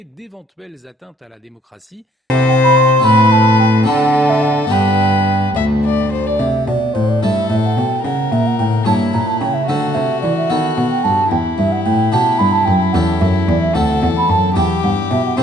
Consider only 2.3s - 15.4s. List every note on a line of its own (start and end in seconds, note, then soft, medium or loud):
2.30 3.00 C3 medium
2.30 3.03 C3 medium
2.30 2.99 C4 medium
2.30 3.00 E4 medium
2.30 3.01 G4 medium
2.30 3.04 C5 medium
2.49 2.55 G5 medium
2.63 2.78 B5 medium
2.76 3.06 C6 medium
3.00 3.82 C4 medium
3.00 3.83 E4 soft
3.00 3.84 A4 medium
3.04 3.89 A2 medium
3.04 3.83 A2 medium
3.04 3.86 B4 medium
3.04 3.33 B5 loud
3.32 3.58 A5 medium
3.59 3.65 G5 medium
3.84 4.70 D3 medium
3.84 4.67 C4 soft
3.84 4.67 D4 soft
3.84 4.68 A4 soft
3.84 4.73 A4 medium
3.84 4.31 F#5 medium
3.88 4.67 D3 medium
4.29 4.43 E5 medium
4.41 4.69 F#5 medium
4.67 5.53 G2 medium
4.67 6.34 B3 soft
4.67 6.34 D4 soft
4.67 6.35 G4 soft
4.67 5.53 G5 medium
4.71 5.51 G2 soft
4.71 5.50 B4 medium
5.55 6.35 D2 soft
5.55 6.38 D2 medium
5.55 5.64 E5 medium
5.85 6.12 D5 medium
6.12 6.28 C5 medium
6.26 6.40 D5 medium
6.39 6.64 C3 soft
6.39 6.65 C3 medium
6.39 6.66 E5 medium
6.66 6.93 B2 medium
6.66 6.92 B2 soft
6.66 6.95 D5 medium
6.93 7.20 A2 medium
6.93 7.19 A2 soft
6.93 7.10 C5 medium
7.09 7.22 D5 medium
7.22 7.48 G2 soft
7.22 7.47 G2 soft
7.22 7.82 A3 soft
7.22 7.82 E4 soft
7.22 8.01 A4 medium
7.22 7.82 A4 soft
7.22 7.49 E5 medium
7.49 7.75 A2 medium
7.49 7.74 A2 soft
7.49 7.55 E5 medium
7.65 7.79 F#5 medium
7.77 8.02 B2 medium
7.77 8.02 B2 soft
7.77 8.04 G5 medium
8.04 8.30 C#3 medium
8.04 8.29 C#3 soft
8.04 8.88 A#4 medium
8.04 8.33 F#5 medium
8.32 8.57 A#2 soft
8.32 8.48 E5 medium
8.47 8.58 F#5 medium
8.59 8.84 A2 medium
8.59 8.84 A2 soft
8.59 8.65 G5 medium
8.85 9.11 G2 soft
8.85 9.12 G2 medium
8.85 9.45 A#3 soft
8.85 9.45 E4 soft
8.85 9.67 E4 medium
8.85 9.45 C#5 soft
8.85 8.92 A5 medium
9.13 9.38 A#2 soft
9.13 9.39 A#2 medium
9.13 9.29 A#5 medium
9.27 9.39 A5 medium
9.40 9.66 C#3 soft
9.40 9.67 C#3 medium
9.40 9.55 G5 medium
9.54 9.69 E5 medium
9.67 9.93 D3 soft
9.67 9.94 D3 medium
9.67 10.19 A3 soft
9.67 11.28 F#4 medium
9.67 10.46 A4 soft
9.67 10.47 C5 soft
9.67 9.95 F#5 medium
9.94 10.19 C3 soft
9.94 10.21 C3 medium
9.94 10.20 E5 medium
10.21 10.47 E3 soft
10.21 10.49 E3 medium
10.21 10.35 D5 medium
10.36 10.51 E5 medium
10.50 10.74 D#3 soft
10.50 10.76 D#3 medium
10.50 11.27 B3 soft
10.50 11.27 A4 soft
10.50 11.28 B4 soft
10.50 10.76 F#5 medium
10.76 11.02 B2 medium
10.76 11.02 B2 soft
10.76 10.90 F#5 medium
10.90 11.05 G5 medium
11.03 11.30 G2 medium
11.03 11.29 G2 soft
11.03 11.30 A5 medium
11.30 11.56 E2 soft
11.30 11.57 E2 medium
11.30 13.75 E4 medium
11.30 11.37 G5 medium
11.57 11.83 G2 soft
11.57 11.84 G2 medium
11.57 11.73 E5 medium
11.72 11.83 F#5 medium
11.84 12.10 A2 soft
11.84 12.11 A2 medium
11.84 12.11 G5 medium
12.12 12.37 B2 soft
12.12 12.38 B2 medium
12.12 12.51 B3 soft
12.12 12.71 G4 soft
12.12 12.71 B4 soft
12.12 12.40 A5 medium
12.38 12.64 G2 soft
12.38 12.65 G2 medium
12.38 12.54 B5 medium
12.52 12.66 A5 medium
12.65 12.92 F#2 medium
12.65 12.92 F#2 soft
12.65 12.79 G5 medium
12.92 13.19 E2 medium
12.92 13.18 E2 soft
12.92 13.71 C#4 soft
12.92 13.71 G4 soft
12.92 13.72 A4 soft
12.92 12.98 F#5 medium
13.19 13.45 F#2 soft
13.19 13.46 F#2 medium
13.19 13.26 E5 medium
13.47 13.73 E2 medium
13.47 13.61 D5 medium
13.61 13.76 E5 medium
13.74 13.99 D2 soft
13.74 14.00 D2 medium
13.74 14.52 C4 soft
13.74 14.52 F#4 soft
13.74 14.54 A4 medium
13.74 14.53 A4 soft
13.74 14.02 F#5 medium
14.02 14.26 E2 medium
14.02 14.27 E2 medium
14.02 14.08 F#5 medium
14.17 14.31 B5 medium
14.29 14.53 F#2 soft
14.29 14.55 F#2 medium
14.29 14.56 A5 medium
14.55 14.80 E2 soft
14.55 14.81 E2 medium
14.55 15.33 B3 soft
14.55 15.33 E4 soft
14.55 15.39 G4 medium
14.55 15.34 G4 soft
14.55 14.63 G5 medium
14.83 15.08 G2 soft
14.83 15.09 G2 medium
14.83 14.90 F#5 medium
15.11 15.36 B2 medium
15.11 15.35 B2 soft
15.11 15.24 E5 medium
15.25 15.36 F#5 medium
15.37 15.42 C3 medium
15.37 15.42 C4 soft
15.37 15.42 E4 soft
15.37 15.42 G4 soft
15.37 15.42 C5 medium
15.37 15.42 G5 medium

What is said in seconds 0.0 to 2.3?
d'éventuelles atteintes à la démocratie.